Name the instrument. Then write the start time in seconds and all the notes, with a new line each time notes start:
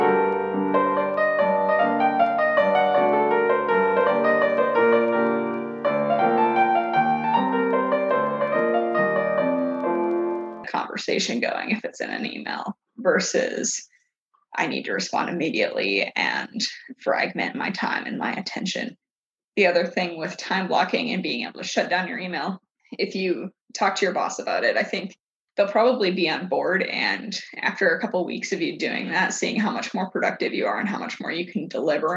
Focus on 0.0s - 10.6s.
grand piano
0.01 G2 G4 A#4
0.53 D3 G3 D4
0.74 C5
0.97 D5
1.17 D#5
1.39 G2 D5
1.69 D#5
1.79 D3 A#3 D4 F5
2.00 G5
2.19 F5
2.38 D#5
2.57 G2 D5
2.75 F#5
2.94 D3 A3 F#4 D5
3.13 A4
3.31 A#4
3.49 C5
3.68 G2 A#4
3.97 C5
4.06 D3 A#3 G4 D5
4.24 D#5
4.42 D5
4.58 C5
4.75 A#2 A#4
4.92 D5
5.12 D3 A#3 G4 A#4
5.85 D2 D5
6.10 F5
6.19 F3 A#3 A#4 G5
6.37 A5
6.56 G5
6.75 F5
6.93 D#2 G5
7.24 A5
7.34 G3 C4 G4 A#5
7.52 A#4
7.73 C5
7.92 D5
8.11 D2 C5
8.41 D5
8.52 F3 A#3 A#4 D#5
8.74 F5
8.95 D#2 G3 A#3 A#4 D#5
9.16 D5
9.38 F2 D5
9.84 F3 A3 F4 C5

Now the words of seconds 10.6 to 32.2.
conversation going if it's in an email versus I need to respond immediately and fragment my time and my attention. The other thing with time blocking and being able to shut down your email, if you talk to your boss about it, I think they'll probably be on board. And after a couple of weeks of you doing that, seeing how much more productive you are and how much more you can deliver